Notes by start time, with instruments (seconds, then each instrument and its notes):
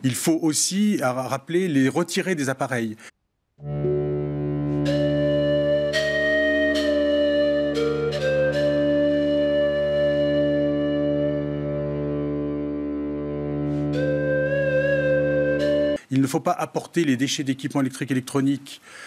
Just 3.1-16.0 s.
3.61 harmonium D2
3.84 handpan F#4
4.86 pan flute D5
5.93 pan flute D#5
6.75 pan flute D#5
6.86 pan flute D5
7.75 pan flute A#4
8.12 pan flute D5
8.20 pan flute C5
8.52 pan flute D5
13.93 pan flute C5
14.50 pan flute C#5
14.65 pan flute C5
14.82 pan flute C#5
14.97 pan flute C5
15.59 pan flute D5